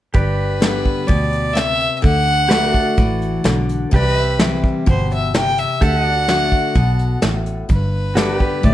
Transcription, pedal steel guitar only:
0.14 G4 B4 D5
2.49 G4 B4 D5
2.69 F#4
2.75 A4
3.94 G4 D5
4.21 E5
5.81 G4 A4 E5
6.01 F#4
6.08 D5
8.15 F#4 A4 D5
8.35 G4
8.42 B4

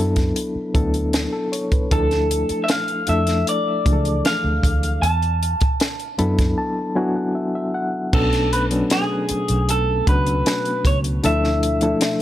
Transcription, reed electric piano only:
Already playing: F#3 B3 D4 E4 A4
0.74 F#3 B3 D4 E4 A4
1.33 A4
1.52 C#5
1.72 B4
1.91 F3 A3 D4 E4 A4
3.08 F3 A3 D4 E4 A4
3.85 E3 F3 A3 D4 G#4
3.93 A4
6.18 F#3 B3 D4 E4 A4 B5
6.58 A5
6.95 F#3 B3 D4 E4 F#4 G#5
7.16 F#5
7.35 E5
7.55 E5
7.74 F#5
8.13 F#3 B3 C#4 D4 A4
8.71 F#3 B3 C#4 D4 B4
10.07 F#3 B3 C#4 D4 F#4
11.23 F3 A3 D4 E4 A4
11.82 F3 A3 D4 E4 A4

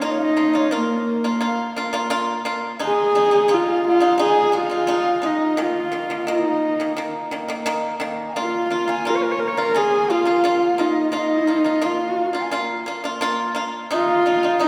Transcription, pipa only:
0.01 A#3 F4
0.37 A#3 F4
0.53 A#3 F4
0.71 A#3 F4
1.24 A#3 F4
1.41 A#3 F4
1.76 A#3 F4
1.93 A#3 F4
2.10 A#3 F4
2.45 A#3 F4
2.79 G#3 D#4
3.15 G#3 D#4
3.31 G#3 D#4
3.48 G#3 D#4
4.00 G#3 D#4
4.18 G#3 D#4
4.52 G#3 D#4
4.70 G#3 D#4
4.87 G#3 D#4
5.22 G#3 D#4
5.57 D#3 A#3
5.92 D#3 A#3
6.10 D#3 A#3
6.27 D#3 A#3
6.80 D#3 A#3
6.97 D#3 A#3
7.31 D#3 A#3
7.48 D#3 A#3
7.66 D#3 A#3
8.00 D#3 A#3
8.36 A#3 F4
8.70 A#3 F4
8.88 A#3 F4
9.05 A#3 F4
9.57 A#3 F4
9.74 A#3 F4
10.10 A#3 F4
10.25 A#3 F4
10.44 A#3 F4
10.78 A#3 F4
11.12 A#3 F4
11.47 A#3 F4
11.64 A#3 F4
11.82 A#3 F4
12.33 A#3 F4
12.51 A#3 F4
12.86 A#3 F4
13.04 A#3 F4
13.21 A#3 F4
13.55 A#3 F4
13.91 G#3 D#4
14.26 G#3 D#4
14.43 G#3 D#4
14.60 G#3 D#4

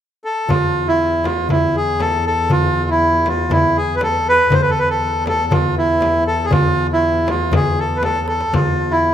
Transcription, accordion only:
0.24 A4
0.49 F4
0.88 E4
1.25 F4
1.51 E4
1.76 G#4
2.01 A4
2.26 A4
2.52 F4
2.91 E4
3.27 F4
3.52 E4
3.77 G#4
3.96 B4
4.03 A4
4.29 B4
4.53 C5
4.62 B4
4.70 A4
4.79 B4
4.90 A4
5.29 A4
5.52 F4
5.78 E4
6.27 A4
6.45 G#4
6.52 F4
6.93 E4
7.29 F4
7.55 G#4
7.79 A4
7.96 B4
8.04 A4
8.28 A4
8.54 F4
8.91 E4

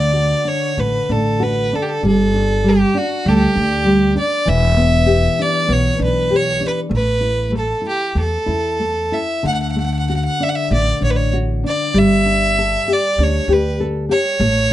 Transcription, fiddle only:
Already playing: D5
0.48 C#5
0.80 B4
1.11 A4
1.42 B4
1.75 A4
1.83 G4
1.88 A4
2.06 A4
2.68 G4
2.98 F#4
3.28 G4 A4
3.37 G4
4.18 D5
4.49 E5
5.42 D5
5.73 C#5
6.04 B4
6.36 C#5
6.67 B4
6.95 B4
7.57 A4
7.88 G4
8.19 A4
9.13 E5
9.47 F#5
9.54 F#5
9.62 F#5
9.71 F#5
9.80 F#5
9.86 F#5
9.94 F#5
9.99 F#5
10.09 F#5
10.16 F#5
10.25 F#5
10.43 E5
10.49 F#5
10.55 E5
10.73 D5
11.04 C#5
11.10 B4
11.16 C#5
11.67 D5
11.98 E5
12.92 D5
13.23 C#5
13.52 B4
14.11 C#5

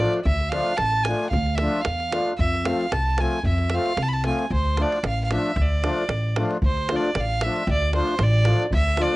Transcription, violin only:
Already playing: D5
0.25 E5
0.49 F5
0.78 A5
1.04 G#5
1.30 F5
1.55 E5
1.81 F5
2.38 E5
2.65 F5
2.92 A5
3.20 G#5
3.47 E5
3.75 F5
4.02 A5
4.08 B5
4.14 A5
4.27 G#5
4.53 C5
4.82 D5
5.08 F5
5.24 F5
5.34 E5
5.62 D5
6.66 C5
6.96 D5
7.20 F5
7.44 E5
7.72 D5
7.96 C5
8.23 D5
8.74 E5
9.02 D5

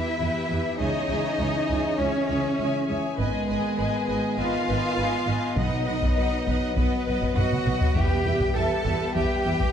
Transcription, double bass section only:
0.20 E2
0.50 E2
0.80 C#2
1.09 C#2
1.40 C#2
1.70 C#2
1.99 C#2
2.30 C#2
2.60 C#2
2.89 C#2
3.19 G#1
3.49 G#1
3.79 G#1
4.09 G#1
4.39 G#1
4.69 G#1
4.98 G#1
5.27 G#1
5.58 B1
5.87 B1
6.17 B1
6.47 B1
6.76 B1
7.07 B1
7.36 B1
7.66 B1
7.95 E2
8.25 E2
8.55 E2
8.85 E2
9.15 E2
9.45 E2

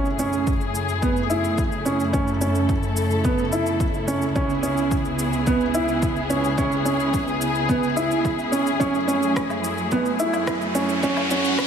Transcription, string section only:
Already playing: F#2 C#3 A3 E4 G#4
2.13 A4
4.35 C#2 B3 G#4
8.80 F#2 F#3 A3
11.03 F#4

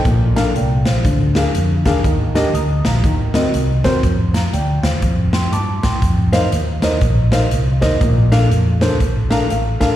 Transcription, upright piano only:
0.05 A#2
0.36 D4 A4 A#4 F5
0.55 D5 G5
0.86 C5 F5
1.05 D3
1.36 D4 G#4 A#4 F5
1.85 D4 G#4 A#4 F5
2.05 D#3
2.35 D4 G4 A#4 D#5
2.54 A#5 D#6
2.86 F5 A#5
3.04 D#3
3.35 C4 F#4 A#4 D#5
3.84 C4 F#4 A#4 C5
4.34 F5 A#5
4.53 D5 G5
4.83 C5 F5
5.33 G5 C6
5.52 A5 D6
5.83 G5 C6
6.33 D#4 A#4 C5 F5
6.83 D#4 A#4 C5 D#5
7.32 D#4 A#4 C5 F5
7.81 D#4 A#4 C5 D#5
8.02 A#2
8.32 D4 A4 A#4 F5
8.81 D4 A4 A#4 C5
9.30 D4 A4 A#4 F5 A#5
9.50 F5
9.80 D4 A4 A#4 F5

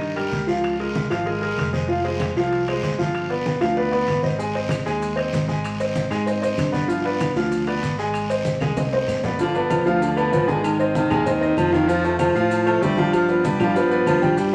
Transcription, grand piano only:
Already playing: D#3 D#4 D#5
0.16 G3 G4 A#4
0.47 F3 F4 F5
0.80 G#3 G#4 A#4
1.10 F3 F4 F5
1.26 G#3 G#4 A#4
1.41 G#3 G#4 A#4
1.73 G#3 G#4 C5
1.88 F3 F4 F5
2.04 G#3 G#4 C5
2.37 F3 F4 F5
2.68 G#3 G#4 C5
2.99 F3 F4 F5
3.30 B3 B4 D5
3.61 F3 F4 F5
3.77 B3 B4 D5
3.91 B3 B4 D5
4.23 C4 C5 D#5
4.38 G#3 G#4 G#5
4.55 C4 C5 D#5
4.86 G#3 G#4 G#5
5.16 C4 C5 D#5
5.48 G#3 G#4 G#5
5.80 C4 C5 D#5
6.10 G#3 G#4 G#5
6.26 C4 C5 D#5
6.42 C4 C5 D#5
6.72 B3 B4 D5
6.88 F3 F4 F5
7.05 B3 B4 D5
7.36 F3 F4 F5
7.67 B3 B4 D5
7.98 G#3 G#4 G#5
8.30 C4 C5 D#5
8.62 G#3 G#4 G#5
8.77 C4 C5 D#5
8.93 C4 C5 D#5
9.25 B3 B4 D5
9.40 F3 F4 F5
9.56 B3 B4 D5
9.86 F3 F4 F5
10.17 B3 B4 D5
10.32 B3 B4 D5
10.47 G#3 G#4 G#5
10.79 C4 C5 D#5
11.10 G#3 G#4 G#5
11.26 C4 C5 D#5
11.41 C4 C5 D#5
11.72 F3 F4 F5
11.88 F3 F4 F5
12.04 A3 A4 C5
12.35 F3 F4 F5
12.66 A3 A4 C5
12.82 A3 A4 C5
12.98 F3 F4 F5
13.29 B3 B4 D5
13.60 F3 F4 F5
13.76 B3 B4 D5
13.91 B3 B4 D5
14.22 G3 G4 G5
14.37 G3 G4 G5

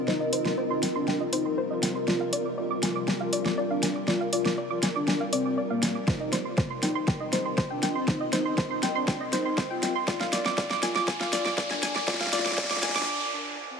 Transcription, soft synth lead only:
0.08 D#4
0.33 D#4
0.70 D#4
0.95 D4
1.33 D#4
1.71 F4
2.08 F4
2.83 F4
3.21 F4
3.71 D4
4.08 F4
4.33 F4
4.71 F4
4.96 D4
5.33 C4
5.70 A#3
6.08 D#4
6.83 D#4
7.21 D#4
7.71 D4
8.08 D#4
8.33 D#4
8.71 D#4
8.95 D4
9.33 D#4
9.71 F4
10.08 F4
10.83 F4
11.21 F4
11.70 D4
12.08 F4
12.33 F4
12.71 F4
12.95 D4
13.33 D4
13.70 C4

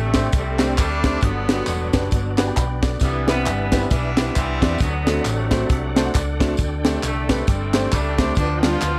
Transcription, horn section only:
Already playing: C3 A3
0.33 G3 A3 C4
0.77 G3 A3 D4
1.22 D3 F#3 B3
1.49 D3 F#3 B3
3.02 E3 G3 B3
3.28 E3 G3 B3
3.90 G3 B3 D4
4.35 E3 G3 C4
4.80 F#3 B3
5.25 C3 F#3 A3
7.03 C3 A3
7.48 G3 A3 C4
7.92 G3 A3 D4
8.36 F3 B3 D4
8.62 B3 F4

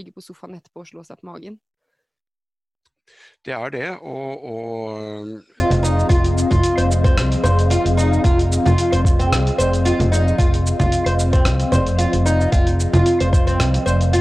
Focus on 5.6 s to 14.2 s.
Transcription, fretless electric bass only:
5.70 F1
6.10 F1
6.51 F1
6.78 F1
7.17 C2
7.44 F1
7.85 F1
8.24 F1
8.66 F1
8.93 F1
9.32 C2
9.58 F1
9.99 F1
10.38 F1
10.80 F1
11.06 F1
11.45 C2
11.72 F1
12.13 F1
12.52 F1
12.93 F1
13.21 F1
13.59 C2
13.86 F1

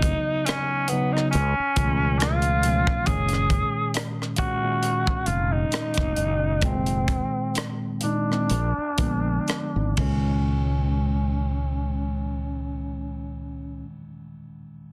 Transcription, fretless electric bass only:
Already playing: G#1
1.35 C#2
1.59 muted fretless electric bass stroke
1.77 C#2
3.07 F#1
5.08 muted fretless electric bass stroke
5.28 F1
5.98 F1
6.18 F#1
6.63 F1
8.51 A#1
8.78 muted fretless electric bass stroke
8.99 A#1
9.76 G#1
9.98 C#2

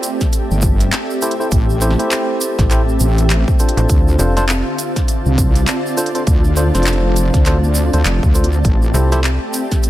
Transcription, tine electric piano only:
1.22 E4 G4 A4 C5
1.40 E4 G4 A4 C5
1.81 E4 G4 A4 C5
1.99 E4 G4 A4 C5
2.71 E4 G4 A4 C5
3.60 D4 F4 A4 C5
4.19 D4 F4 A4 C5
4.37 D4 F4 A4 C5
5.97 D4 F4 A4 C5
6.15 D4 F4 A4 C5
6.57 D4 F4 A4 C5
6.74 D4 F4 A4 C5
7.46 D4 F4 A4 C5
7.93 D4 F4 A4 C5
8.35 D4 F4 A4 C5
8.94 E4 G4 A4 C5
9.12 E4 G4 A4 C5

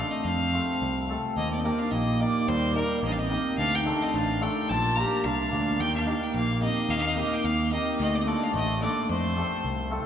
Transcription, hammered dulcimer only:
Already playing: A3 D4
0.00 F4 A4
0.52 A3 C4 F4 A4
1.08 A3 C4 F4 A4
1.64 A#3 D#4 G4 A#4
2.19 A#3 D#4 G4 A#4
2.75 A#3 D#4 G4 A#4
3.29 A#3 D#4 G4 A#4
3.84 A3 D4 F4 A4
4.40 A3 D4 F4 A4
4.96 A#3 D4 F4 A#4
5.51 A#3 D4 F4 A#4
6.05 A#3 D#4 G4 A#4
6.60 A#3 D#4 G4 A#4
7.15 A#3 D#4 G4 A#4
7.71 A#3 D#4 G4 A#4
8.26 A3 D4 F4 A4
8.80 A3 D4 F4 A4
9.36 A3 C4 F4 A4
9.90 A3 C4 F4 A4

